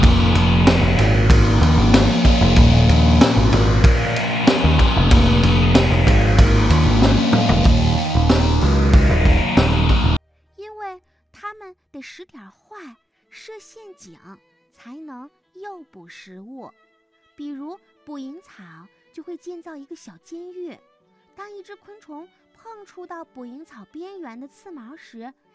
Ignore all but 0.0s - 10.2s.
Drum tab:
RD |x-x-x-x-x-x-x-x-|x-x-x-x-x-x-x-x-|x-x-x-x-x-x-----|----------------|
HH |----------------|----------------|----------------|o-o-o-o-o-o-o-o-|
SD |----o-------o---|----o-------o---|----o-------o---|----o-------o---|
T2 |----------------|----------------|--------------o-|----------------|
FT |----------------|----------------|---------------o|----------------|
BD |o-------o-----o-|o-------o-----o-|o-----o-o-------|o-------o-o---o-|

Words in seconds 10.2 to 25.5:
因为它们得使点坏。设陷阱才能诱捕食物，比如捕蝇草就会建造一个小监狱。当一只昆虫碰触到捕蝇草边缘的刺毛时，